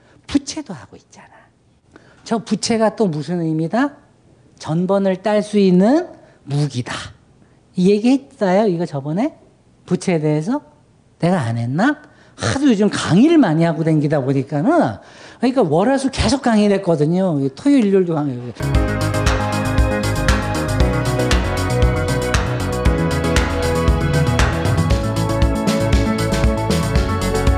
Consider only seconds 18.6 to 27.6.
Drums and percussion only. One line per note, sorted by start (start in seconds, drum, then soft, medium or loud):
18.63 closed hi-hat medium
18.75 kick loud
18.75 closed hi-hat medium
18.88 closed hi-hat soft
19.01 closed hi-hat loud
19.14 closed hi-hat medium
19.26 kick loud
19.26 clap loud
19.26 closed hi-hat medium
19.40 closed hi-hat soft
19.52 closed hi-hat medium
19.65 closed hi-hat medium
19.78 kick loud
19.78 closed hi-hat medium
19.91 closed hi-hat soft
20.03 closed hi-hat loud
20.15 closed hi-hat medium
20.29 kick loud
20.29 clap loud
20.29 closed hi-hat medium
20.42 closed hi-hat soft
20.55 closed hi-hat loud
20.68 closed hi-hat medium
20.80 kick loud
20.80 closed hi-hat medium
20.93 closed hi-hat soft
21.05 closed hi-hat medium
21.19 closed hi-hat medium
21.32 kick medium
21.32 clap loud
21.32 closed hi-hat medium
21.44 closed hi-hat soft
21.57 closed hi-hat loud
21.70 closed hi-hat medium
21.82 kick loud
21.82 closed hi-hat medium
21.96 closed hi-hat soft
22.08 closed hi-hat loud
22.22 closed hi-hat medium
22.34 kick loud
22.34 clap loud
22.34 closed hi-hat medium
22.46 closed hi-hat soft
22.60 closed hi-hat loud
22.72 closed hi-hat medium
22.85 kick loud
22.85 closed hi-hat medium
22.98 closed hi-hat soft
23.11 closed hi-hat medium
23.24 closed hi-hat medium
23.37 kick loud
23.37 clap loud
23.37 closed hi-hat medium
23.50 closed hi-hat soft
23.62 closed hi-hat medium
23.75 closed hi-hat medium
23.88 kick loud
23.88 closed hi-hat medium
23.88 high tom medium
24.00 closed hi-hat soft
24.00 high tom medium
24.13 closed hi-hat medium
24.13 high tom medium
24.27 closed hi-hat medium
24.27 mid tom medium
24.39 kick loud
24.39 clap loud
24.39 closed hi-hat medium
24.39 mid tom medium
24.53 closed hi-hat soft
24.65 closed hi-hat medium
24.65 mid tom medium
24.78 closed hi-hat medium
24.78 mid tom medium
24.90 kick loud
24.90 snare medium
24.90 closed hi-hat medium
25.03 closed hi-hat soft
25.16 closed hi-hat medium
25.29 closed hi-hat medium
25.42 kick medium
25.42 closed hi-hat medium
25.55 closed hi-hat soft
25.67 snare medium
25.67 closed hi-hat loud
25.80 closed hi-hat medium
25.93 kick loud
25.93 snare medium
25.93 closed hi-hat medium
26.06 closed hi-hat soft
26.18 closed hi-hat medium
26.32 snare soft
26.32 closed hi-hat medium
26.44 kick loud
26.44 closed hi-hat medium
26.57 closed hi-hat soft
26.70 snare medium
26.70 closed hi-hat loud
26.83 closed hi-hat medium
26.95 kick loud
26.95 snare medium
26.95 closed hi-hat medium
27.09 closed hi-hat soft
27.21 closed hi-hat loud
27.35 closed hi-hat medium
27.47 kick loud
27.47 closed hi-hat medium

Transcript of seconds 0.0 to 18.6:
부채도 하고 있잖아. 저 부채가 또 무슨 의미다? 전번을 딸 수 있는 무기다. 이 얘기했어요. 이거 저번에 부채에 대해서 내가 안 했나? 하도 요즘 강의를 많이 하고 다니다 보니까는 그러니까 월화수 계속 강의를 했거든요. 토요일 일요일도 강의.